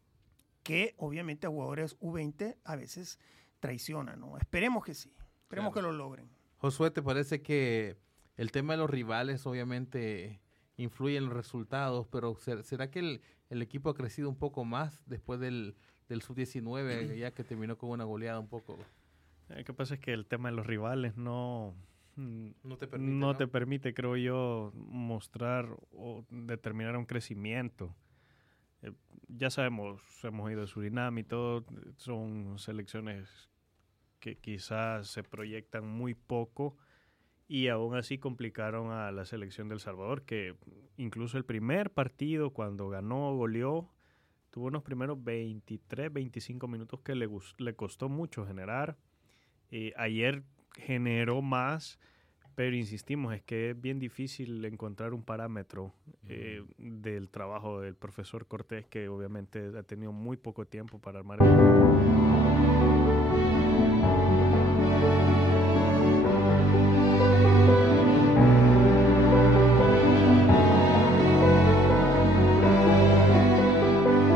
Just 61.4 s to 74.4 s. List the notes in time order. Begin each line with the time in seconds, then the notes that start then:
Already playing: G1 B3 D4 G4
61.43 G2 B3 D4 F#4
61.52 G2
61.58 G2 B3 D4 G4
61.67 G2
61.75 G2
61.81 D2 B3 D4 F#4
62.08 A2
62.33 A3
62.56 D4 B4
62.81 F#4
62.93 A4
63.06 A4
63.30 E1 E2 A3 F#4
63.54 D4
63.68 E4
63.78 A2
64.03 F#1 F#2 A3 D4 A4
64.29 F#3
64.41 B3
64.53 A3
64.78 A3 D4 F#4 D5
65.02 A4
65.15 A3
65.27 D4
65.51 E4 A4 C#5
65.76 D4
65.88 D4
66.01 F#3
66.25 G1 G2 G3 D4 B4
66.49 D3
66.62 B3
66.74 G3
66.96 B3 D4 G4
67.20 B4
67.32 F#4
67.45 G4
67.68 A1 A2 E4 B4
67.91 D4
68.02 D4
68.14 D3
68.36 B1 B2 A3 D4 B4
68.60 B2
68.74 G3
68.85 G3
69.08 D4 B4
69.32 B4
69.56 G4
69.78 G1 G2 B3 E4 A4 B4
70.03 D4
70.15 G4
70.27 B2
70.49 F#1 F#2 A3 D#4 B4
70.71 F#3
70.85 B3
70.95 A3
71.19 A3 D#4 F#4
71.42 B4
71.54 A3
71.66 A4
71.90 B3 D#4 B4
72.14 D#4
72.25 A3
72.37 F#3
72.61 G1 G2 G3 E4 B4
72.87 E3
72.96 C5
73.12 G3
73.32 B3 E4 F#4 B4
73.58 B4
73.68 E4
73.82 G4
74.04 B3 D4 B4
74.30 E4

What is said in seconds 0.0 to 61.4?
que obviamente a jugadores U20 a veces traicionan, ¿no? Esperemos que sí, esperemos Claro. que lo logren. Josué, ¿te parece que el tema de los rivales obviamente influye en los resultados, pero ser- ¿será que el, el equipo ha crecido un poco más después del, del sub-19, ya que terminó con una goleada un poco? Eh, Lo que pasa es que el tema de los rivales no, No te permite, no ¿no? te permite, creo yo, mostrar o determinar un crecimiento. Eh, ya sabemos, hemos ido a Surinam y todo, son selecciones que quizás se proyectan muy poco y aún así complicaron a la selección del Salvador, que incluso el primer partido, cuando ganó, goleó, tuvo unos primeros 23, 25 minutos que le, le costó mucho generar. Eh, ayer generó más, pero insistimos, es que es bien difícil encontrar un parámetro eh, del trabajo del profesor Cortés, que obviamente ha tenido muy poco tiempo para armar